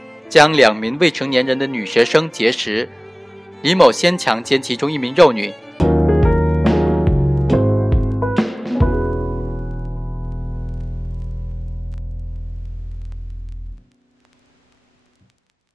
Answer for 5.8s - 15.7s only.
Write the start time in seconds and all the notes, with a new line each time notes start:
Already playing: F#3
5.80 D#2 C#4 D#4 F4 A#4, closed hi-hat
6.09 G#4
6.23 A#4, kick
6.64 F#3 C#4 D#4, snare, closed hi-hat
6.69 F4 G#4
7.07 C#2, kick
7.49 G#1 G#3 C4 E4, closed hi-hat
7.53 F#4 C5
7.93 kick
8.22 B4
8.37 snare, closed hi-hat
8.65 B3, snare
8.75 C#4
8.80 E1 E4 B4, kick
8.86 F#4
8.91 G#4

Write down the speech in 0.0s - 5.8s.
将两名未成年人的女学生劫持。李某先强奸其中一名幼女，